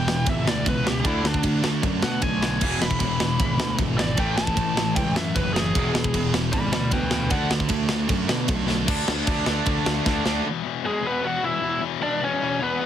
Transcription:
Already playing: E1 E2 B2 E3 G5
0.08 E2 B2, snare
0.26 G#1 E2 B2 E5, kick, ride
0.46 D2 E2 B2 D5, snare
0.65 C#2 E2 B2 B4, kick, ride
0.84 E2 B2 E3 G4, snare
0.89 E2
1.04 D2 D3 A3 D4 E4, kick, ride
1.23 D2 D3 A3 D4, snare
1.34 kick
1.43 D2 D3 A3, kick, ride
1.64 D3 A3, snare
1.82 F#2 D3 A3, kick, ride
2.02 B2 D3 A3 F#5, snare
2.22 B1 D3 A3 G#5, kick, ride
2.41 D3 A3 D4, snare
2.46 D3
2.61 E1 E2 B2 E3, kick, crash
2.81 E1 E2 B2 B5, snare
2.91 kick
3.00 E1 E2 B2 B5, kick, ride
3.19 E2 B2, snare
3.38 G#1 E2 B2, kick, ride
3.58 D2 E2 B2, snare
3.78 G#1 E2 B2, kick, ride
3.97 E2 B2 E3 D5, snare
4.17 A1 A2 E3 A3 G5, kick, ride
4.35 A1 A2 E3 A5, snare
4.47 kick
4.55 A1 A2 E3, kick, ride
4.74 A2 E3, snare
4.79 E3
4.93 C#2 A2 E3 G5, kick, ride
4.98 A2
5.14 F#2 A2 E3 E5, snare
5.34 F#1 A2 E3 B4, kick, ride
5.53 A2 E3 A3 G#4, snare
5.58 A2
5.74 E1 E2 B2 E3, kick, ride
5.94 E1 E2 B2, snare
6.04 kick
6.13 E1 E2 B2, kick, ride
6.32 E2 B2, snare
6.52 G#1 E2 B2 D5 B5, kick, ride
6.72 D2 E2 B2 D5 B5, snare
6.91 D2 E2 B2 B4 G5, kick, ride
7.11 E2 B2 E3 B4 G5, snare
7.15 E2
7.29 D2 D3 A3 D4 F#5, kick, ride
7.50 D2 D3 A3, snare
7.60 kick
7.69 D2 D3 A3, kick, ride
7.89 D3 A3, snare
8.08 F#2 D3 A3, kick, ride
8.28 B2 D3 A3, snare
8.48 B1 D3 A3, kick, ride
8.67 D3 A3 D4, snare
8.71 D3
8.86 D2 D3 A3 D4, kick, crash
9.08 D2, snare
9.25 D2 D3 A3 D4, kick, crash
9.45 D2 D3 A3 D4, snare
9.64 D2 D3 A3 D4, kick, crash
9.86 D2, snare
10.05 D2 D3 A3 D4, kick, snare
10.24 D2 D3 A3 D4, snare
10.43 E2 B2 E3
10.64 E2 B2 E3
10.83 E2 B2 E3 G#3 G#4
11.01 E2 B2 E3
11.07 B3 B4
11.22 E2 B2 E3 F#4
11.27 F#5
11.43 E2 B2 E3 E4 E5
11.61 E2 B2 E3
11.80 E2 B2 E3
12.00 E2 B2 E3 D4 D5
12.21 E2 B2 E3 C#4 C#5
12.41 E2 B2 E3
12.60 E2 B2 E3 B3 B4
12.79 E2 B2 E3

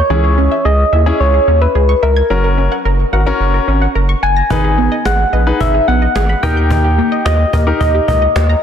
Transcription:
Already playing: C#5
0.10 C#2 E3 C#4 E4 G#4
0.24 G#4
0.38 C#4
0.51 E5
0.65 C#2 G#4 D#5
0.93 D#2 E4 G#4 E5
1.06 C#4 E4 G#4
1.20 C#2 C#5
1.34 G#4
1.48 D#2 C#4
1.62 B4 E5
1.75 C#2 G#4
1.89 C#6
2.03 C#2 A#4 E5
2.16 G#6
2.30 F#1 F#3 C#4 F#4 A#4
2.44 A#4
2.58 C#4
2.72 F#5
2.85 F#1 A#4
3.13 G#1 F#4 A#4 F#5
3.26 C#4 F#4 A#4
3.40 F#1
3.54 A#4
3.68 G#1 C#4
3.82 F#5
3.95 F#1 A#4
4.09 C#6
4.23 F#1 F#5 G#5
4.37 A#6
4.50 G#1 D#3 D#4 G#4 B4, cajon bass
4.64 G#4
4.78 B3
4.92 D#5
5.05 G#1 G#4 F#5, cajon slap
5.33 A#1 G#4 B4 D#5
5.47 D#4 G#4 B4
5.60 G#1 E5, cajon bass
5.74 G#4
5.88 A#1 B3 F#5
6.02 D#5
6.16 G#1 G#4, cajon slap
6.29 B5
6.43 D#2 D#4 G4 A#4 D#5 G5, cajon bass
6.57 G6
6.71 D#3, cajon bass
6.84 G4
6.98 A#3
7.12 D#5
7.25 D#2 G4 D#5, cajon slap
7.53 D#2 G4 A#4 D#5, cajon bass
7.67 D#4 G4 A#4
7.80 D#2 D#5, cajon bass
7.95 G4
8.08 C#2 A#3 D#5, cajon bass
8.22 D#5
8.36 D#2 G4, cajon slap
8.49 A#5

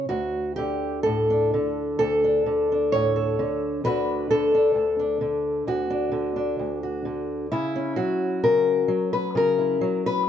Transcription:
0.09 D2 F#4
0.56 D3 G4
1.03 A2 A4
1.30 D4
1.54 D3
1.99 D2 A4
2.24 D4
2.46 D3
2.72 D4
2.92 A2 C#5
3.16 A4
3.39 D3
3.84 D2 D3 D4 F#4 B4
4.31 D3 A4
4.55 D4
4.75 D2
4.99 D4
5.21 D3
5.67 D2 F#4
5.90 D4
6.12 D3
6.36 D4
6.59 D2
6.83 F#4
7.05 D3
7.52 C#3 E4
7.76 C#4
7.96 F#3 F#4
8.44 C#3 A#4
8.88 F#3
9.13 B4
9.35 C#3 A#4
9.58 E4
9.81 F#3
10.06 B4

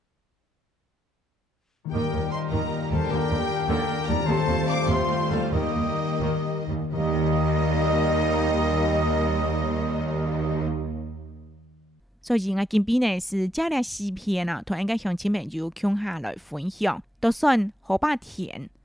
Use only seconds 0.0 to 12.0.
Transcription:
1.84 D#3 A#3 D#4
1.89 A#3 D#4 G4 A#4 G5
1.93 D#2 A#2 D#3 G3 A#3 G4 A#4
2.13 D#2 D#3
2.31 C5 D#5 C6
2.50 D#2 D#3 A#4 D#5 A#5
2.91 D#2 D#3 G3 A4 C5 A5
2.97 A#3
3.02 D4
3.06 G4 G5
3.10 D#2 D3 D4 G4 A#4
3.31 D#2 D3
3.68 D#2 D3 G4 A#4 G5
4.06 D#2 D#3 G3 A#4 D5 A#5
4.14 C4
4.18 F4
4.23 G4 C5
4.27 D#2 C3 F3 G3 A3 C4 F4 G4 A4 C5 A5
4.48 D#2 F3
4.67 D5 F5 D6
4.87 D#2 C3 C5 F5 C6
5.30 D#2 G3 F4 A4 F5
5.35 D#3
5.39 A#3
5.44 D#4
5.48 A#3 G4
5.52 D#2 D#3 A#3 D#4 G4 D#5
5.75 D#2 D#3
6.20 D#2 D#3
6.68 D#2 G3
6.92 D#2 D#3 G3 A#3 D#4 G4 D#5
6.96 D#3 G3
7.01 A#3
7.08 D#4
7.15 G4
7.21 D#5

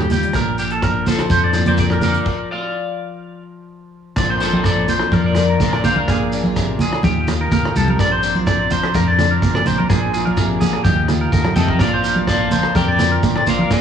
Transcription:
Already playing: D#2 D#3 G3 G4
0.10 F4 G4, closed hi-hat, low conga, shekere
0.23 closed hi-hat
0.33 A#1 A#2 A#4, kick, cross-stick, closed hi-hat, shekere
0.38 A#4
0.58 G4, closed hi-hat, shekere
0.70 A4, closed hi-hat
0.82 F3 D4 A#4, kick, cross-stick, closed hi-hat, shekere
1.06 F4 A4 C5, closed hi-hat, high conga, low conga, shekere
1.19 cross-stick, closed hi-hat
1.29 F2 C5, kick, closed hi-hat, shekere
1.44 D5
1.53 A#2 F4, cross-stick, closed hi-hat, shekere
1.66 A#4 C5 D5, closed hi-hat, high conga, low conga
1.78 D5, kick, closed hi-hat, shekere
1.82 A#4
1.90 A#4, cross-stick
2.01 D4 A#4 D5, closed hi-hat, low conga, shekere
2.14 closed hi-hat
2.26 kick, crash
2.51 D5 F5
4.16 A#1 A#2 F3 A#3 C4 D4 F4 D5, muted nylon-string guitar stroke, kick, cross-stick, crash, shekere
4.30 C5
4.40 F4 A4 C5, closed hi-hat, shekere
4.53 high conga
4.64 D5, kick, cross-stick, shekere
4.88 F3 C5, closed hi-hat, low conga, shekere
5.00 cross-stick
5.11 F2 A#4 D5, kick, high conga, shekere
5.26 D5
5.35 cross-stick, closed hi-hat, low conga, shekere
5.39 F4
5.50 A#4
5.60 A#1 A#2 A#4 D5, kick, low conga, shekere
5.73 D5, cross-stick
5.84 A#1 C5 D5 F5, closed hi-hat, low conga, shekere
5.96 A#4, high conga
6.08 A#1 A#2 A#3 G#4, kick, cross-stick, shekere
6.32 D4, closed hi-hat, shekere
6.44 F4, high conga
6.56 C3, kick, cross-stick, shekere
6.79 D3 G#4, closed hi-hat, low conga, shekere
6.92 cross-stick
7.02 D#2 D#4 F4 G4, muted nylon-string guitar stroke, kick, high conga, shekere
7.28 F4, cross-stick, closed hi-hat, low conga, shekere
7.41 A#4
7.51 D#2 A#4, kick, low conga, shekere
7.65 cross-stick
7.75 C2 G3 A4, closed hi-hat, low conga, shekere
7.88 A#4, high conga
7.99 A#1 C4 D4 A#4 D5, muted nylon-string guitar stroke, kick, cross-stick, shekere
8.12 C5
8.22 D4, closed hi-hat, shekere
8.35 F4, high conga
8.47 D5, kick, cross-stick, shekere
8.71 F3 C5, closed hi-hat, low conga, shekere
8.83 cross-stick
8.94 F2 A#4, kick, high conga, shekere
9.08 D5
9.19 D4, cross-stick, closed hi-hat, low conga, shekere
9.31 A#4
9.42 A#1 A#2, kick, low conga, shekere
9.55 D5, cross-stick
9.66 A#1 C5, closed hi-hat, low conga, shekere
9.78 A#4, high conga
9.90 A#1 A#2 A#3 G#4, kick, cross-stick, shekere
10.14 F4 G#4, closed hi-hat, shekere
10.25 A#4, high conga
10.37 C3, kick, cross-stick, shekere
10.61 D3 G#4, closed hi-hat, high conga, low conga, shekere
10.73 cross-stick
10.84 D#2 D#3 D#4 F4 G4, kick, high conga, shekere
11.08 F4, cross-stick, closed hi-hat, low conga, shekere
11.21 A#4
11.32 D#2 D3 A#4, kick, low conga, shekere
11.45 cross-stick, high conga
11.56 F2 C3 A4 D#5 G5, closed hi-hat, low conga, shekere
11.68 A#4, kick, high conga
11.79 A#1 A#2 F3 C4 D4 F4 A#4 D5 F5, kick, cross-stick, shekere
11.93 C5
12.04 F4, closed hi-hat, shekere
12.16 high conga
12.27 D5 F5 A5, kick, cross-stick, shekere
12.51 F3 C5, closed hi-hat, low conga, shekere
12.63 cross-stick
12.75 F2 A#4 D5 G5, kick, high conga, shekere
12.88 D5
12.99 F4, cross-stick, closed hi-hat, low conga, shekere
13.12 A#4
13.23 A#1 A#2, kick, low conga, shekere
13.36 D5, cross-stick
13.47 A#1 C5 D5 F5, closed hi-hat, low conga, shekere
13.59 A#4, high conga
13.71 A#1 A#2 A#3 D4 G#4 A#4 D5, kick, cross-stick, shekere

